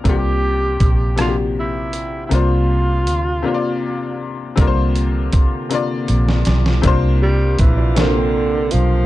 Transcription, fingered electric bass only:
0.06 C2
0.81 A#1
2.32 C2
3.08 D2
4.58 C2
6.10 A#1
6.47 B1
6.85 C2
7.60 A#1
8.74 B1

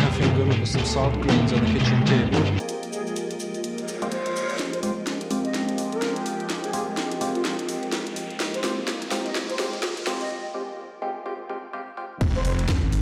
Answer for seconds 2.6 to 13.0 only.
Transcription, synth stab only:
Already playing: G#3 C4 F4 G4
4.02 G#3 C4 F4 G4
4.83 G#3 C4 F4 G4
5.31 G#3 C4 F4 G4
6.73 G#3 C4 F4 G4
7.21 G#3 C4 F4 G4
8.64 G#3 C4 F4 G4
9.11 G#3 C4 F4 G4
9.59 G#3 C4 F4 G4
10.07 G#3 C4 F4 G4
10.54 G#3 C4 F4 G4
11.02 G#3 C4 F4 G4
11.26 G#3 C4 F4 G4
11.50 G#3 C4 F4 G4
11.73 G#3 C4 F4 G4
11.97 G#3 C4 F4 G4

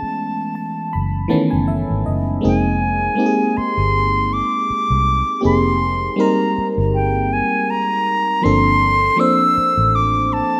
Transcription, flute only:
Already playing: A5
2.47 G#5
3.57 C6
4.33 D6
5.46 C6
6.21 A#5
6.95 G5
7.33 G#5
7.70 A#5
8.44 C6
9.20 E6
9.95 D6
10.33 A5

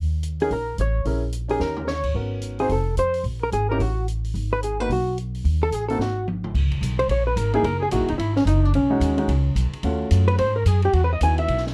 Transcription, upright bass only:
Already playing: D#2
0.51 A#1
0.78 A1
1.05 A#1
1.60 D#2
2.14 G#1
2.69 F1
2.97 F2
3.24 A#1
3.52 G#1
3.79 A1
4.34 G#1
4.89 B1
5.44 D#2
5.71 A1
5.98 G#1
6.54 C#2
6.81 B1
7.08 A#1
7.36 G#1
7.63 F#1
7.92 A#1
8.00 F#1
8.10 E1
8.18 G#1
8.45 F#1
8.74 B1
9.00 D#2
9.28 C#2
9.55 B1
9.83 D#2
10.11 F#2
10.39 G#2
10.65 F#2
10.93 E2
11.21 D#2
11.48 B1

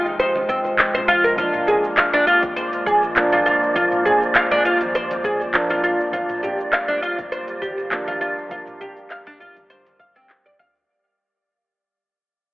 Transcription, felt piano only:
Already playing: A#3 D#4 G5
1.36 F3 A#3
1.40 D4
3.15 F3 A#3 D4
3.74 F3 A#3 D4
5.53 F3 A#3 D4
6.11 F3 A#3 D4
7.91 F3 A#3 D4
8.49 F3 A#3 D4

